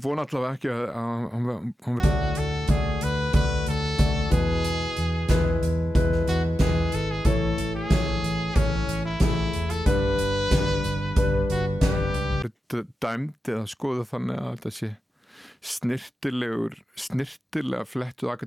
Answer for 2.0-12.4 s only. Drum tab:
HH |x-x-x-x-x-x-x-x-|x-x-x-x-x-x-x-x-|x-x-x-x-x-x-x-xx|x-x-x-x-x-x-x-x-|
SD |----------------|----o----o--o---|----o-------o---|----o-------o---|
FT |----------------|----------------|----------------|---------------o|
BD |o---o---o---o-o-|----o---o---o---|o---o---o---o---|o---o---o---o---|